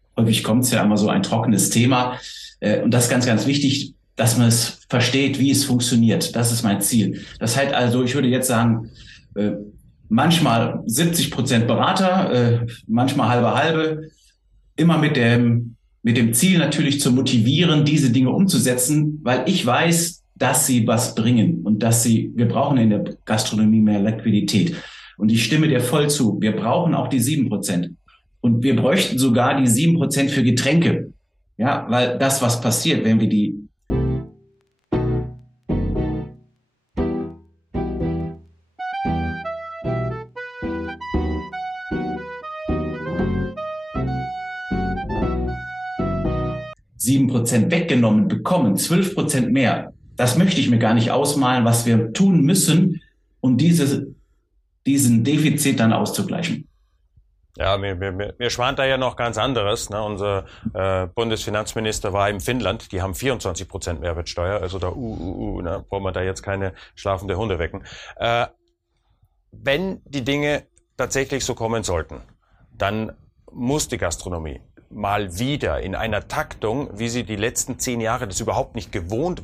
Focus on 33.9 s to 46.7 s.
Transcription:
33.90 upright piano C2 C3 E3 A3 C4 G4, upright bass C2, string section C4 E4 A4
34.92 upright piano B1 B2 D#3 A3 B3 F#4, upright bass B1, string section B3 D#4 A4
35.69 upright bass F#1, upright piano F#1 F#2 D#3 A3 B3 F#4, string section B3 D#4 A4
35.95 upright piano B1 B2 D#3 A3 B3 F#4, upright bass B1, string section B3 D#4 A4
36.97 upright bass E2, upright piano E2 E3 G3 B3 G4, string section B3 E4 G4
37.74 upright bass B1, upright piano B1 B2 E3 G3 B3 G4, string section B3 E4 G4
38.00 upright bass E2, upright piano E2 E3 G3 B3 G4, string section B3 E4 G4
38.79 bandoneon F#5
38.93 bandoneon G5
39.05 upright bass E2, upright piano E2 E3 G3 B3 G4, string section B3 E4 G4
39.44 bandoneon E5
39.84 upright bass B1, upright piano B1 B2 E3 G3 B3 G4, string section B3 E4 G4, bandoneon E5
40.10 bandoneon A4
40.36 bandoneon B4
40.62 upright piano E2 E3 G3 B3 G4, upright bass E2, string section B3 E4 G4
40.88 bandoneon G5
41.01 bandoneon B5
41.14 upright bass D#2, upright piano D#2 D#3 F#3 B3 F#4, string section B3 D#4 F#4
41.52 bandoneon F#5
41.91 upright bass D#2, upright piano D#2 D#3 F#3 B3 F#4, string section B3 D#4 F#4, bandoneon F#5
42.16 bandoneon B4
42.43 bandoneon D#5
42.68 upright bass D#2, upright piano D#2 D#3 F#3 B3 F#4, string section B3 D#4 F#4
42.93 bandoneon B4
42.99 upright piano D#2
43.05 upright piano E2, bandoneon C5
43.13 upright piano F2
43.19 upright bass F#1, upright piano F#2 C3 F#3 A3 F#4, string section A3 C4 F#4
43.57 bandoneon D#5
43.94 upright bass C2, upright piano C2 C3 F#3 A3 F#4, string section A3 C4 F#4, bandoneon E5
44.07 bandoneon F#5
44.71 upright bass F#1, upright piano F#2 C3 F#3 A3 F#4, string section A3 C4 F#4
44.96 bandoneon G5
45.03 upright bass G#1, upright piano G#1
45.09 upright bass A1, upright piano A1, bandoneon A5
45.15 upright piano A#1, upright bass A#1
45.21 upright bass B1, upright piano B1 B2 E3 F#3 B3 F#4, string section B3 E4 F#4, bandoneon E5
45.47 bandoneon F#5
45.99 upright bass F#1, upright piano F#1 F#2 E3 F#3 B3 F#4, string section B3 E4 F#4, bandoneon E5
46.24 upright bass B1, upright piano B1 B2 D#3 F#3 B3 F#4, string section B3 D#4 F#4, bandoneon D#5

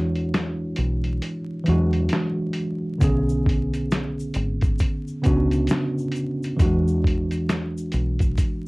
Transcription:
Already playing: fingered electric bass E2, tine electric piano E3 G#3 D4 E4 F#4 C#5
0.15 closed hi-hat
0.34 snare, closed hi-hat
0.76 fingered electric bass B1, closed hi-hat
1.04 closed hi-hat
1.22 closed hi-hat
1.63 tine electric piano E3 F#3 D4, closed hi-hat
1.68 fingered electric bass E2, tine electric piano G#3 F#4
1.93 closed hi-hat
2.09 closed hi-hat
2.13 snare
2.53 closed hi-hat
2.98 fingered electric bass B1, tine electric piano C#3 B3 C#4, kick, closed hi-hat, shaker
3.04 tine electric piano D3 G#4
3.29 shaker
3.46 kick, closed hi-hat
3.74 closed hi-hat, shaker
3.91 snare, closed hi-hat, shaker
4.20 shaker
4.34 fingered electric bass G#1, closed hi-hat, shaker
4.61 kick, closed hi-hat, shaker
4.79 kick, closed hi-hat, shaker
5.07 shaker
5.22 tine electric piano C#3 B3 C#4, closed hi-hat, shaker
5.26 fingered electric bass C#2, tine electric piano D4 F#4, kick
5.51 closed hi-hat, shaker
5.67 closed hi-hat, shaker
5.71 snare
5.98 shaker
6.12 closed hi-hat, shaker
6.43 closed hi-hat, shaker
6.57 fingered electric bass E2, tine electric piano E3 F#3 D4, kick, closed hi-hat, shaker
6.62 tine electric piano G#3 F#4
6.88 shaker
7.04 kick, closed hi-hat
7.31 closed hi-hat, shaker
7.49 snare, closed hi-hat, shaker
7.78 shaker
7.92 fingered electric bass B1, closed hi-hat, shaker
8.19 kick, closed hi-hat, shaker
8.38 kick, closed hi-hat, shaker

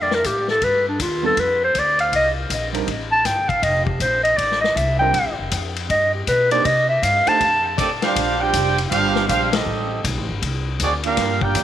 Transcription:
Already playing: upright bass F2, grand piano G3 A#3 D4 F4 A4
0.02 clarinet D5
0.11 clarinet A#4, snare
0.24 upright bass A2, clarinet G4, kick, hi-hat pedal, ride
0.48 clarinet A4, snare
0.62 upright bass G2, clarinet B4, kick, ride
0.88 clarinet D4
0.99 upright bass D#2, clarinet F4, kick, hi-hat pedal, ride
1.23 grand piano G3 B3 D4 F4 A4, clarinet A4
1.37 upright bass F2, clarinet B4, kick, ride
1.64 clarinet C5
1.75 upright bass D2, clarinet D5, kick, hi-hat pedal, ride
1.99 clarinet F5, ride
2.12 upright bass C2, clarinet D#5, kick, ride
2.50 upright bass A#1, kick, hi-hat pedal, ride
2.72 grand piano G3 C4 D4 D#4 A#4, ride
2.87 upright bass A1, kick, ride
3.12 clarinet A5
3.25 upright bass G1, clarinet G5, kick, snare, hi-hat pedal, ride
3.49 clarinet F5, kick, ride
3.62 upright bass F1, clarinet D#5, kick, ride
3.85 clarinet G4, kick
4.00 upright bass A#1, clarinet C5, kick, hi-hat pedal, ride
4.23 clarinet D#5, ride
4.37 upright bass A1, clarinet D5, kick, ride
4.51 snare
4.61 clarinet D#5, snare
4.76 upright bass C2, clarinet E5, kick, hi-hat pedal, ride
4.99 grand piano G3 C4 D4 F4 A#4, clarinet G5
5.13 upright bass A#1, kick, ride
5.26 upright bass G1
5.39 upright bass F1
5.51 upright bass F2, kick, hi-hat pedal, ride
5.76 ride
5.89 upright bass G2, clarinet D#5, kick, ride
6.14 clarinet G4
6.27 upright bass B2, clarinet B4, kick, hi-hat pedal, ride
6.51 grand piano A#3 D4 D#4 G4 C5, clarinet D5, ride
6.65 upright bass C3, clarinet D#5, kick, ride
6.89 clarinet E5
7.02 upright bass G2, clarinet F5, kick, hi-hat pedal, ride
7.27 grand piano A3 D4 D#4 G4 C5, clarinet A5, muted upright bass stroke, ride
7.40 upright bass F2, kick, ride
7.77 trombone section D#3 A3 D4, trumpet section C4 G4 A4 D5, kick, hi-hat pedal, crash, ride
8.02 trombone section G3 D4 F4, trumpet section D4 G4 C5 F5, snare, ride
8.16 upright bass A#1, kick, ride
8.38 trombone section G3 D4 G4, trumpet section F4 C5 D5 G5
8.53 upright bass F1, kick, hi-hat pedal, ride
8.78 ride
8.88 upright bass G1, trombone section G3 D4 F4, trumpet section D4 G4 C5 F5, kick, ride
9.16 snare
9.27 upright bass A#1, trombone section G3 D4 F4, trumpet section D4 G4 C5 F5, kick, hi-hat pedal, ride
9.51 trombone section G3 C4 D#4, trumpet section C4 G4 A4 D#5, snare, ride
9.66 upright bass A1
10.04 upright bass B1, kick, hi-hat pedal, ride
10.17 upright bass A1
10.29 upright bass G1
10.42 upright bass C2, kick, ride
10.80 upright bass D2, trombone section D#3 F#3 D4, trumpet section C4 F#4 G#4 D5, kick, hi-hat pedal, ride
11.03 trombone section A#3 D4 F4, trumpet section D4 G4 A#4 F5, ride
11.17 upright bass G2, kick, snare, ride
11.41 trombone section A#3 D4 G4, trumpet section F4 A#4 D5 G5, kick
11.55 upright bass F2, kick, hi-hat pedal, ride

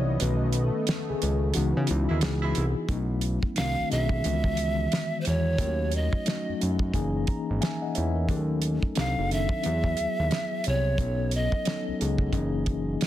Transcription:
Already playing: analog synth bass C2, tine electric piano E3 F#3 B3 D#4 C#5 D5 D#5 E5, analog synth pad E3 B3 C#4 F#4 D#5
0.19 analog synth bass B1, tine electric piano D#3 A3 C#4 B4, analog synth pad A3, closed hi-hat
0.53 closed hi-hat
0.64 tine electric piano A4
0.87 snare, closed hi-hat
1.10 analog synth bass C#2, tine electric piano G#4
1.22 analog synth bass C#2, closed hi-hat
1.53 analog synth bass C#2, analog synth pad C#3 E3, tine electric piano E3 B3 D#4 F#4, closed hi-hat
1.77 analog synth bass C#3
1.87 analog synth bass C#2, tine electric piano E4, closed hi-hat
2.08 analog synth bass D#2, horn section B2 E3 G#3 E4
2.21 analog synth bass C#2, tine electric piano G#4, snare, closed hi-hat
2.42 horn section B2 E3 G#3 E4
2.55 analog synth bass C2, closed hi-hat
2.88 analog synth bass B1, tine electric piano F#3 A3 B3 C#4 D#4, kick, closed hi-hat
2.97 tine electric piano E4
3.21 closed hi-hat
3.43 kick
3.55 tine electric piano D#3 A3 C4 D4 F#4, pan flute F5, snare, closed hi-hat
3.59 analog synth bass C2
3.79 analog synth bass B1
3.88 analog synth bass B1, tine electric piano D#3 A3 C4 D4 G#4, pan flute E5, closed hi-hat
4.09 kick
4.22 analog synth bass C#2, tine electric piano D#3 E3 G#3 B3 E4, closed hi-hat
4.31 tine electric piano F#4
4.44 kick
4.57 closed hi-hat
4.92 snare, closed hi-hat
5.21 pan flute C5, closed hi-hat
5.27 analog synth bass E2, pan flute C#5
5.58 analog synth bass D#2, tine electric piano F#3 A3 C#4 D#4 F4, kick, closed hi-hat
5.67 tine electric piano F#4
5.91 closed hi-hat
5.96 pan flute D#5
6.13 kick
6.25 tine electric piano F#3 A3 C#4 D#4 F#4, snare, closed hi-hat
6.49 analog synth bass F#2
6.60 analog synth bass F#2, tine electric piano F#3 A3 C#4 D#4 F#4, closed hi-hat
6.79 kick
6.93 analog synth bass F#1, tine electric piano E3 A#3 C#4 D#4 G#4, kick, closed hi-hat
7.27 tine electric piano A#5, kick, closed hi-hat
7.50 analog synth bass G#1
7.61 tine electric piano E5 G#5, snare, closed hi-hat
7.82 tine electric piano D#5 F#5
7.95 analog synth bass E2, tine electric piano C#5 E5, closed hi-hat
8.15 tine electric piano A#4
8.27 analog synth bass D#2, tine electric piano F#3 A3 C#4 D#4 G#4, kick, closed hi-hat
8.36 tine electric piano A4
8.62 closed hi-hat
8.83 kick
8.95 analog synth bass C2, tine electric piano F#3 C4 D4 D#4 A4, pan flute F5, snare, closed hi-hat
9.18 analog synth bass F#1
9.30 tine electric piano D#3 F#3 C4 D4 A4, pan flute E5, closed hi-hat
9.49 kick
9.63 analog synth bass E2, tine electric piano F#3 B3 E4 G4, closed hi-hat
9.71 tine electric piano G#4
9.84 kick
9.97 analog synth bass D#2, closed hi-hat
10.19 analog synth bass D#2
10.31 snare, closed hi-hat
10.64 analog synth bass C2, pan flute C#5, closed hi-hat
10.98 analog synth bass B1, tine electric piano F#3 B3 C#4 D#4 A4, kick, closed hi-hat
11.31 pan flute D#5, closed hi-hat
11.52 kick
11.65 tine electric piano F#3 B3 C#4 D#4 A4, snare, closed hi-hat
11.88 analog synth bass C#2
11.99 analog synth bass C#2, tine electric piano F#3 B3 C#4 D#4 G#4, closed hi-hat
12.18 kick
12.32 analog synth bass F#1, tine electric piano E3 G#3 C#4 D#4 G#4, kick, closed hi-hat
12.39 tine electric piano A#3
12.66 kick, closed hi-hat
13.01 snare, closed hi-hat

